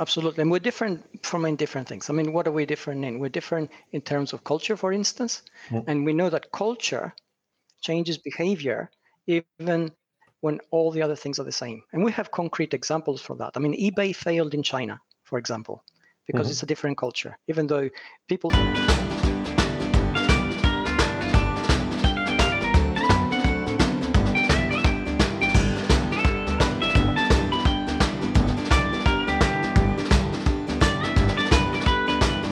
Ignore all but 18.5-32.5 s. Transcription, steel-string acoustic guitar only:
X:1
M:4/4
L:1/8
Q:"Swing" 1/4=171
K:G
V:1 name="Steel-string acoustic guitar"
[G,,D,G,B,DG] [G,B,DG] [G,,D,G,B,DG] [G,B,DG] [G,B,DG] [G,B,DG] [G,,D,G,B,DG] [G,B,DG] | [G,,D,G,B,DG] [G,B,DG] [G,,D,G,B,DG] [G,B,DG] [G,B,DG] [G,B,DG] [G,,D,G,B,DG] [G,B,DG] | [G,,D,G,B,DG] [G,B,DG] [G,,D,G,B,DG] [G,B,DG] [G,B,DG] [G,B,DG] [G,,D,G,B,DG] [G,B,DG] | [D,F,CDA] [CDA] [D,F,CDA] [CDA] [F,CDA] [CDA] [D,F,CDA] [CDA] |
[G,,D,G,B,DG] [G,B,DG] [G,,D,G,B,DG] [G,B,DG] [G,B,DG] [G,B,DG] [G,,D,G,B,DG] [G,B,DG] | [G,,D,G,B,DG] [G,B,DG] [G,,D,G,B,DG] [G,B,DG] [G,B,DG] [G,B,DG] [G,,D,G,B,DG] [G,B,DG] | [G,,D,G,B,DG] [G,B,DG] [G,,D,G,B,DG] [G,B,DG] [G,B,DG] [G,B,DG] [G,,D,G,B,DG] [G,B,DG] | [G,,D,G,B,DG] [G,B,DG] [G,,D,G,B,DG] [G,B,DG] [G,B,DG] [G,B,DG] [G,,D,G,B,DG] [G,B,DG] |
[G,,D,G,B,DG] [G,B,DG] [G,,D,G,B,DG] [G,B,DG] [G,B,DG] [G,B,DG] [G,,D,G,B,DG] [G,B,DG] | [G,,D,G,B,DG] [G,B,DG] [G,,D,G,B,DG] [G,B,DG] [G,B,DG] [G,B,DG] [G,,D,G,B,DG] [G,B,DG] |]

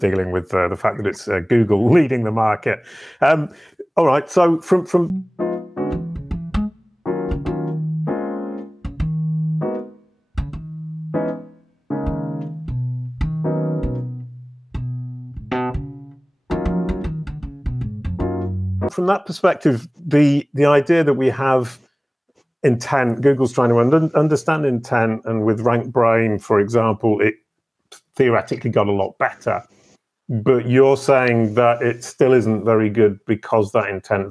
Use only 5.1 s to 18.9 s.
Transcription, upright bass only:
X:1
M:4/4
L:1/8
Q:"Swing" 1/4=156
K:Ebm
V:1 name="Upright bass" clef=bass
z4 =E, ^C, E, ^G, | z3 D, E,3 z | z3 D, E,3 z | z3 D, E,3 z |
z4 ^D,3 =B,,- | =B,, z ^D,3 B,,2 z | z2 C,3 A,, C, D,- | D, z2 _F, =F, G, E, =D, |
D, C, A,, F,, G,,3 z |]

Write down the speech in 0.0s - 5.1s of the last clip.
dealing with uh, the fact that it's uh, Google leading the market. Um, all right. So from from